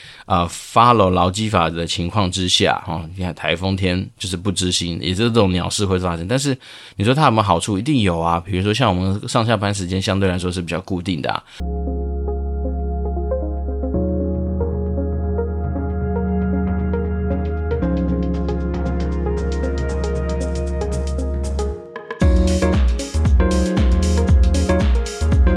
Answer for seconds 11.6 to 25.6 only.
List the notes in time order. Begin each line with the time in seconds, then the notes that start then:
Already playing: C#2 F3 C#4 D#4 F4 G#4 C5 F5
11.62 shaker
11.76 closed hi-hat, shaker
11.87 C4, shaker
12.02 closed hi-hat
12.14 shaker
12.28 G#4, closed hi-hat, shaker
12.40 shaker
12.54 closed hi-hat
12.65 C4, shaker
12.80 closed hi-hat, shaker
12.91 shaker
13.05 G#4, closed hi-hat
13.16 F4, shaker
13.31 C5, closed hi-hat, shaker
13.42 D#4, shaker
13.57 closed hi-hat
13.68 C4, shaker
13.83 C4, closed hi-hat, shaker
13.94 D#2 F#3 D#4 F4 G#4 C#5, high conga, shaker
14.09 closed hi-hat
14.20 C#4, high bongo, shaker
14.35 closed hi-hat, high conga, shaker
14.46 high bongo, shaker
14.60 A#4, closed hi-hat, low conga
14.71 F5, high conga, shaker
14.86 closed hi-hat, high bongo, shaker
14.97 C#4, shaker
15.12 high bongo, high conga
15.23 low conga, shaker
15.38 A#4, closed hi-hat, shaker
15.50 high bongo, shaker
15.64 closed hi-hat, high conga
15.75 C#4, high bongo, low conga, shaker
15.90 closed hi-hat, shaker
16.00 high conga, shaker
16.15 A#4, closed hi-hat, high bongo
16.27 shaker
16.41 closed hi-hat, high bongo, high conga, shaker
16.53 C#4, shaker
16.67 closed hi-hat, low conga
16.79 high bongo, high conga, shaker
16.93 A#4, closed hi-hat, shaker
17.05 high bongo, shaker
17.20 high conga
17.30 C#4, low conga, shaker
17.45 closed hi-hat, high bongo, shaker
17.57 shaker
17.71 A#4, closed hi-hat, high bongo, high conga
17.82 C#2 F3 C#4 D#4 F4 C5, low conga, shaker
17.97 closed hi-hat, shaker
18.08 C4, high bongo, high conga, shaker
18.23 closed hi-hat
18.34 high bongo, shaker
18.48 G#4, closed hi-hat, high conga, shaker
18.60 A#4, shaker
18.74 closed hi-hat, high bongo, low conga
18.85 C4, high conga, shaker
19.00 closed hi-hat, high bongo, shaker
19.12 shaker
19.25 G#4, high conga
19.37 high bongo, low conga, shaker
19.41 D#5
19.52 closed hi-hat, shaker
19.63 C4, high bongo, shaker
19.78 closed hi-hat, high conga
19.89 low conga, shaker
20.04 G#4, closed hi-hat, high bongo, shaker
20.15 high conga, shaker
20.29 closed hi-hat, high bongo
20.41 C4, shaker
20.55 closed hi-hat, high conga, shaker
20.67 high bongo, shaker
20.81 G#4, closed hi-hat, low conga
20.92 high bongo, high conga, shaker
21.07 closed hi-hat, shaker
21.18 C4, shaker
21.34 high bongo, high conga
21.43 low conga, shaker
21.59 G#4, closed hi-hat, high bongo, shaker
21.96 cross-stick
22.11 cross-stick
22.21 D#2 F#3 C#4 D#4 F4 G#4 C#5, kick, crash, shaker
22.36 closed hi-hat
22.47 snare, open hi-hat, shaker
22.62 D#2 F#3 D#4 F4 A#4 C#5, closed hi-hat, shaker
22.73 kick, snare, shaker
22.88 closed hi-hat
22.99 C#4, open hi-hat, shaker
23.14 D#2, closed hi-hat, shaker
23.25 F5, kick, shaker
23.40 F#3 D#4 F4 A#4 C5, cross-stick
23.51 C#2, open hi-hat, shaker
23.66 snare, closed hi-hat, shaker
23.77 C#4, kick, snare, shaker
23.91 D#2, snare, closed hi-hat
24.03 open hi-hat, shaker
24.17 A#4, cross-stick, closed hi-hat, shaker
24.28 D#2, kick, shaker
24.43 closed hi-hat
24.54 C#4, open hi-hat, shaker
24.69 D#2 F#3 D#4 F4 C#5, closed hi-hat, shaker
24.80 kick, snare, shaker
24.95 A#4, closed hi-hat
25.06 open hi-hat, shaker
25.21 D#2, closed hi-hat, shaker
25.32 C#4, kick, shaker
25.47 F#3 D#4 F4 C5, cross-stick, snare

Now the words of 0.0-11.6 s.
呃，follow 劳基法的情况之下，哈，你看台风天就是不支薪，也就是这种鸟事会发生。但是你说它有没有好处？一定有啊，比如说像我们上下班时间相对来说是比较固定的啊，